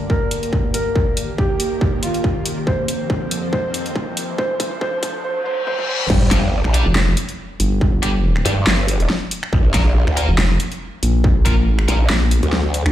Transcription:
Already playing: G2 D3 A#3 G4 D5, riser
0.10 A#4, kick
0.31 closed hi-hat
0.43 closed hi-hat
0.53 kick
0.74 A#4, closed hi-hat
0.96 D#2 D#3 A#4, kick
1.17 closed hi-hat
1.38 G4, kick
1.60 closed hi-hat
1.81 kick
2.03 F4, closed hi-hat
2.14 closed hi-hat
2.24 kick
2.46 closed hi-hat
2.67 F2 F3 C4 C5, kick
2.88 closed hi-hat
3.10 kick
3.31 closed hi-hat
3.53 C5, kick
3.74 closed hi-hat
3.86 closed hi-hat
3.96 kick
4.17 closed hi-hat
4.38 F#2 F#3 A3 D4 A4 C5, kick
4.60 kick, closed hi-hat
4.81 C5, kick
5.03 kick, closed hi-hat
5.24 C5, reverse cymbal
5.46 C5
5.67 C5, high tom
5.79 high tom
5.88 C5
6.00 mid tom
6.10 G1, kick, crash, sub drop
6.31 G1 G3 D4 G4, finger snap, kick, snare, closed hi-hat
6.64 A#1, finger snap
6.74 G3 D4 G4, closed hi-hat
6.86 F1
6.96 snare, clap
7.17 closed hi-hat
7.29 closed hi-hat
7.60 G1, closed hi-hat
7.81 kick
8.02 G3 D4 G4, finger snap, closed hi-hat
8.36 finger snap
8.45 G2 G3 D4 G4, closed hi-hat
8.67 G1, snare, clap
8.88 closed hi-hat
9.00 closed hi-hat
9.10 snare
9.31 closed hi-hat
9.43 finger snap
9.53 A#1, kick
9.74 A#1 A#3 F4 A#4, finger snap, kick, snare, closed hi-hat
10.07 D2, finger snap
10.17 A#3 F4 A#4, closed hi-hat
10.29 F1
10.38 snare, clap
10.60 closed hi-hat
10.72 closed hi-hat
11.03 A#1, closed hi-hat
11.24 kick
11.45 A#3 F4 A#4, finger snap, kick, closed hi-hat
11.62 A1
11.79 finger snap
11.88 A#1 A#3 F4 A#4, closed hi-hat
12.10 A#1, snare, clap
12.31 closed hi-hat
12.43 D2, closed hi-hat
12.53 snare
12.74 closed hi-hat
12.86 D2, finger snap

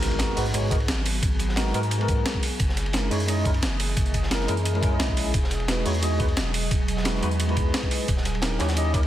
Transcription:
Already playing: G#1 F#3 G#3 B3 D#4 F#4 G#4 A#4, impact
0.02 snare, closed hi-hat, ride
0.11 ride
0.19 G#3 B3 D#4 F#4 A#4, snare, closed hi-hat, ride
0.36 G#2 G#3 B3 D#4 F#4 B4, closed hi-hat, open hi-hat
0.46 closed hi-hat
0.53 G#3 B3 D#4 F#4 C#5, closed hi-hat, ride
0.70 G#3 B3 D#4 F#4 A#4, kick, closed hi-hat, ride
0.80 ride
0.88 G#1, snare, closed hi-hat, ride
1.06 open hi-hat, ride
1.23 G#1, kick, closed hi-hat, ride
1.39 closed hi-hat, ride
1.49 snare
1.56 G#3 B3 D#4 F#4 A#4, snare, closed hi-hat, ride
1.66 snare
1.73 G#2 G#3 B3 D#4 F#4 A#4, closed hi-hat, ride
1.83 closed hi-hat
1.91 closed hi-hat, ride
1.98 G#3 B3 D#4 F#4, ride
2.03 A#4
2.08 kick, closed hi-hat, ride
2.25 snare, closed hi-hat, ride
2.34 kick, ride
2.43 E3 A#3 D#5, open hi-hat, ride
2.59 F#1, kick, closed hi-hat, ride
2.69 snare
2.76 snare, closed hi-hat, ride
2.86 ride
2.93 G#3 C#4 D#4 E4 A#4, snare, closed hi-hat, ride
3.10 F#2 G#3 C#4 D#4 E4 C#5, closed hi-hat, open hi-hat
3.20 closed hi-hat
3.27 G#3 C#4 D#4 E4 D#5, closed hi-hat, ride
3.44 G#3 C#4 D#4 E4 A#4, kick, closed hi-hat, ride
3.54 ride
3.62 F#1, snare, closed hi-hat, ride
3.80 open hi-hat, ride
3.97 F#1, kick, closed hi-hat, ride
4.06 closed hi-hat
4.14 kick, closed hi-hat, ride
4.23 snare
4.30 G#3 C#4 D#4 E4 A#4, snare, closed hi-hat, ride
4.40 snare
4.47 F#2 G#3 C#4 D#4 E4 A#4, closed hi-hat, ride
4.57 closed hi-hat
4.65 closed hi-hat, ride
4.73 G#3 C#4 D#4 E4 A#4, ride
4.82 G#3 C#4 D#4 E4 A#4, kick, closed hi-hat, ride
4.89 G#3 C#4 D#4 E4
4.94 D#5
5.00 A#1, snare, closed hi-hat, ride
5.08 kick, ride
5.17 A#1, open hi-hat, ride
5.34 E1 F#3 D#5, kick, closed hi-hat, ride
5.43 snare
5.51 snare, closed hi-hat, ride
5.60 ride
5.67 G#3 D#4 E4 F#4 B4, snare, closed hi-hat, ride
5.84 E2 G#3 D#4 E4 F#4 C#5, closed hi-hat, open hi-hat
5.94 closed hi-hat
6.01 G#3 D#4 E4 F#4 D#5, closed hi-hat, ride
6.18 G#3 D#4 E4 F#4 B4, kick, closed hi-hat, ride
6.28 ride
6.37 E1, snare, closed hi-hat, ride
6.54 open hi-hat, ride
6.71 E1, kick, closed hi-hat, ride
6.88 closed hi-hat, ride
6.97 snare
7.04 G#3 D#4 E4 F#4 B4, snare, closed hi-hat, ride
7.15 snare
7.21 E2 G#3 D#4 E4 F#4 B4, closed hi-hat, ride
7.31 closed hi-hat
7.40 closed hi-hat, ride
7.46 G#3 D#4 E4 F#4, ride
7.51 B4
7.57 kick, closed hi-hat, ride
7.74 snare, closed hi-hat, ride
7.83 kick, ride
7.91 open hi-hat, ride
8.08 D#1 E3 C#4 G4, kick, closed hi-hat, ride
8.17 snare
8.25 snare, closed hi-hat, ride
8.35 ride
8.41 C#4 D#4 E4 G4 A#4, snare, closed hi-hat, ride
8.59 D#2 C#4 D#4 E4 G4 C#5, snare, closed hi-hat, ride
8.69 snare, closed hi-hat, ride
8.76 C#4 D#4 E4 G4 D#5, closed hi-hat, ride
8.93 C#4 D#4 E4 G4 A#4, kick, closed hi-hat, ride
9.03 ride

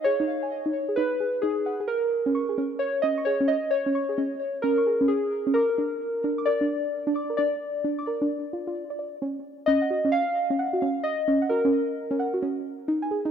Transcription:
0.04 G#4 C#5
0.20 D#4
0.43 G#5
0.66 D#4
0.89 G#4
0.96 D#4 B4
1.20 G#4
1.42 D#4 G#4
1.66 F#5
1.80 G#4
1.88 A#4
2.26 C#4
2.35 C#6
2.49 G#4
2.58 C#4
2.79 C#5
3.02 C#4 D#5
3.18 C#6
3.25 G#4 C#5
3.40 C#4
3.48 D#5
3.71 C#5
3.86 C#4
3.95 C#6
4.09 G#4
4.18 C#4
4.62 C#4 A#4
4.78 C#6
4.87 G#4
5.01 C#4
5.08 G#4
5.47 C#4
5.54 A#4 D6
5.69 A#4
5.78 D4
6.24 D4
6.38 D6
6.45 A#4 D5
6.61 D4
7.07 D4
7.16 D6
7.30 A#4
7.37 D4 D5
7.84 D4
7.99 D6
8.07 A#4
8.21 D4
8.53 F4
8.67 F4
8.90 D5
8.99 D5
9.22 C#4
9.66 C#4 D#5
9.82 F#5
9.90 F#4
10.05 C#4
10.12 F5
10.50 C#4
10.59 F#5
10.73 F#4
10.82 C#4
11.03 D#5
11.28 C#4
11.42 F#5
11.49 F#4 A#4
11.65 C#4
12.11 C#4
12.19 F#5
12.34 F#4
12.42 C#4
12.88 D#4
13.02 G#5
13.11 G#4
13.25 D#4

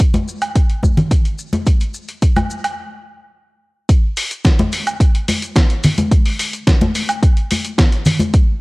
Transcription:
0.00 kick, closed hi-hat, maracas
0.14 closed hi-hat, high conga, maracas
0.28 maracas
0.41 closed hi-hat, high woodblock, maracas
0.55 kick, closed hi-hat, maracas
0.70 closed hi-hat
0.83 kick, high conga, maracas
0.97 closed hi-hat, low conga, maracas
1.11 kick, closed hi-hat, maracas
1.25 closed hi-hat, maracas
1.39 maracas
1.53 closed hi-hat, high conga, maracas
1.66 kick, closed hi-hat, maracas
1.81 closed hi-hat, maracas
1.94 maracas
2.08 closed hi-hat, maracas
2.22 kick, closed hi-hat, maracas
2.36 closed hi-hat, high conga, high woodblock, maracas
2.50 maracas
2.64 closed hi-hat, high woodblock, maracas
3.89 kick, closed hi-hat, maracas
4.17 open hi-hat, maracas
4.31 closed hi-hat, maracas
4.44 kick, snare, closed hi-hat, maracas
4.59 closed hi-hat, high conga
4.72 open hi-hat, maracas
4.87 closed hi-hat, high woodblock, maracas
5.00 kick, closed hi-hat, maracas
5.15 closed hi-hat
5.28 open hi-hat, high conga, maracas
5.42 closed hi-hat, maracas
5.56 kick, snare, closed hi-hat, maracas
5.70 closed hi-hat
5.84 open hi-hat, low conga, maracas
5.98 closed hi-hat, high conga, maracas
6.11 kick, closed hi-hat, maracas
6.25 open hi-hat
6.39 open hi-hat, maracas
6.53 closed hi-hat, maracas
6.67 kick, snare, closed hi-hat, maracas
6.81 closed hi-hat, high conga
6.95 open hi-hat, maracas
7.09 closed hi-hat, high woodblock, maracas
7.22 kick, closed hi-hat, maracas
7.37 closed hi-hat
7.51 open hi-hat, high conga, maracas
7.64 closed hi-hat, maracas
7.78 kick, snare, closed hi-hat, maracas
7.92 closed hi-hat
8.05 open hi-hat, low conga, maracas
8.19 closed hi-hat, high conga, maracas
8.34 kick, closed hi-hat, maracas

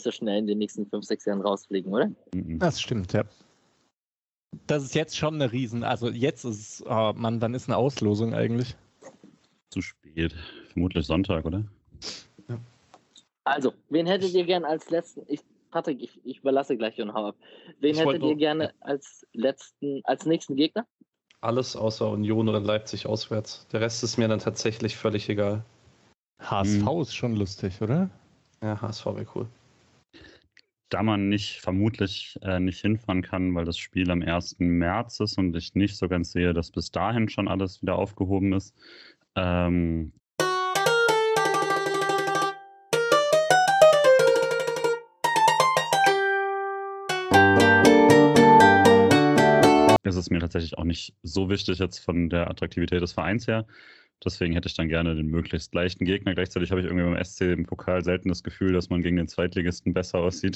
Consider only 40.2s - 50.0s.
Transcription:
40.40 F#4
40.75 G4
40.86 A#4
41.09 A4
41.36 G4
41.45 G4
41.54 G4
41.62 G4
41.70 G4
41.76 G4
41.86 G4
41.94 G4
42.01 G4
42.09 G4
42.18 G4
42.27 G4
42.35 G4
42.42 G4
42.93 A#4
43.12 D5
43.33 D#5
43.51 F#5
43.68 G5
43.82 D#5
43.93 D5
44.04 C5
44.19 A#4
44.27 A#4
44.36 A#4
44.42 A#4
44.51 A#4
44.60 A#4
44.67 A#4
44.76 A#4
44.84 A#4
45.24 A#5
45.36 A5
45.48 A#5
45.60 C6
45.77 A#5
45.93 G5
46.06 G4
47.09 F#4
47.31 G2 G4
47.56 G3 A#3 D4 G4
47.83 G3 A#3 D4 A4
48.09 D3 A#4
48.35 G3 A#3 D4 A4
48.59 G2 G4
48.84 G3 A#3 D4 A#4
49.11 D3 F#4
49.36 A3 D4 F#4 G4
49.62 A3 D4 F#4 A4
49.87 A2 F#4

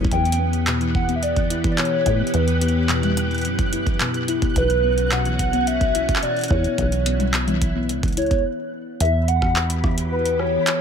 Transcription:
Already playing: B3
0.05 kick
0.11 E2 E3 G4 G5 F#6, kick, closed hi-hat
0.25 closed hi-hat
0.32 closed hi-hat
0.39 B3
0.53 closed hi-hat
0.67 B2, clap, closed hi-hat
0.81 E3, closed hi-hat
0.95 E3 F#5, kick
1.09 B3, closed hi-hat
1.16 E5
1.23 D5, closed hi-hat
1.37 E3, kick, closed hi-hat
1.50 E4, closed hi-hat
1.64 E3, kick, closed hi-hat
1.71 D5
1.78 B2 C#5, clap, closed hi-hat
1.85 closed hi-hat
2.06 A2 E4, kick, closed hi-hat
2.20 B3
2.27 closed hi-hat
2.34 E2 E3 B4, closed hi-hat
2.48 closed hi-hat
2.61 B3, closed hi-hat
2.68 closed hi-hat
2.89 B2, clap, closed hi-hat
3.03 E3, closed hi-hat, high tom
3.07 high tom
3.10 high tom
3.14 closed hi-hat, high tom
3.17 E3, high tom
3.21 high tom
3.24 high tom
3.28 B3, closed hi-hat, high tom
3.34 closed hi-hat
3.38 closed hi-hat
3.41 closed hi-hat
3.45 F#2, closed hi-hat
3.59 E3, kick, closed hi-hat
3.73 E4, closed hi-hat
3.87 E3, kick, closed hi-hat
4.00 B2, clap, closed hi-hat
4.14 closed hi-hat
4.28 E4, closed hi-hat
4.42 B3, kick, closed hi-hat
4.56 B1 E3 C#4 F#4 B4, kick, closed hi-hat
4.70 closed hi-hat
4.84 B3
4.98 closed hi-hat
5.12 B2 F#5, clap, closed hi-hat
5.25 E3, closed hi-hat
5.39 E3, kick, closed hi-hat
5.53 B3, closed hi-hat
5.67 E5, closed hi-hat
5.81 E3, kick, closed hi-hat
5.95 E4, closed hi-hat
6.09 E3, kick, closed hi-hat
6.16 clap
6.23 B2 D5, closed hi-hat
6.37 closed hi-hat
6.39 closed hi-hat
6.41 closed hi-hat
6.44 closed hi-hat
6.46 closed hi-hat
6.48 E2 E4 C#5, kick, closed hi-hat
6.64 B3, closed hi-hat
6.78 B1 E3 E4, kick, closed hi-hat
6.92 closed hi-hat
7.06 B3, closed hi-hat
7.20 closed hi-hat, high tom
7.34 B2, clap, closed hi-hat
7.48 E3, closed hi-hat, high tom
7.62 E3, kick, closed hi-hat
7.75 B3
7.89 C#2, closed hi-hat
8.03 E3, kick, closed hi-hat
8.08 closed hi-hat
8.13 closed hi-hat
8.17 E4 C#5, closed hi-hat
8.26 closed hi-hat
8.31 B3, kick, closed hi-hat
9.00 E2 E3 B3 F#4 G4 E5 B5, closed hi-hat
9.28 F#5, closed hi-hat
9.42 kick, cross-stick
9.56 clap
9.70 closed hi-hat
9.84 kick, cross-stick
9.98 closed hi-hat
10.12 B4
10.26 closed hi-hat
10.39 C#5, cross-stick
10.67 clap, closed hi-hat

